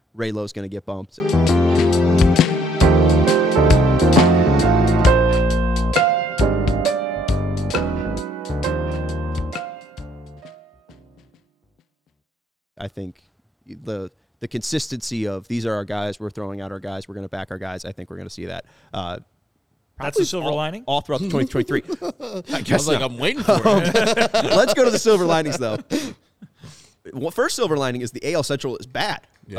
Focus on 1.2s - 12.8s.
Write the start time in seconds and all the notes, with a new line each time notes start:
Already playing: D#3 G#3 G4
1.29 closed hi-hat
1.33 E2
1.47 F2 D#3 A3, closed hi-hat
1.75 snare, closed hi-hat
1.93 closed hi-hat
2.18 kick, closed hi-hat
2.36 snare, closed hi-hat
2.80 D#2 F3 A3 C4 D#4 G4, kick, closed hi-hat
3.10 closed hi-hat
3.27 G4 C5, snare, closed hi-hat
3.52 A4, closed hi-hat
3.56 D2 D#4
3.70 C2, kick, closed hi-hat
3.99 D#2 C4 F4, closed hi-hat
4.13 F3 A3 F#4, closed hi-hat
4.17 F2 C4 D#4 F#4 A5, snare
4.47 C#2
4.59 A1 F5, closed hi-hat
4.87 closed hi-hat
5.05 A#1 C5, kick, closed hi-hat
5.33 cross-stick, closed hi-hat
5.50 closed hi-hat
5.76 closed hi-hat
5.93 F5, cross-stick, closed hi-hat
6.38 G#1 G3 G#3 C4 D4, kick, closed hi-hat
6.68 kick, closed hi-hat
6.85 D5, closed hi-hat
7.16 G1
7.28 G1, kick, closed hi-hat
7.57 closed hi-hat
7.70 F#3 B4, closed hi-hat
7.74 E1 G#3 C#4 D#4, cross-stick
8.05 G#1
8.17 closed hi-hat
8.45 closed hi-hat
8.49 D2
8.63 D#2 F3 G3 C4 D4 C5, closed hi-hat
8.92 cross-stick, closed hi-hat
9.09 closed hi-hat
9.35 kick, closed hi-hat
9.52 F5, cross-stick, closed hi-hat
9.81 closed hi-hat
9.97 D2, kick, closed hi-hat
10.26 closed hi-hat
10.42 D#5, snare
10.73 C2
10.88 C2 D3 F3 G3 C4, snare
11.17 snare
11.34 G#1, snare
11.63 G#1
11.79 snare
12.07 D2, snare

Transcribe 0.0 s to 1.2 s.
ReyLo's going to get bumped.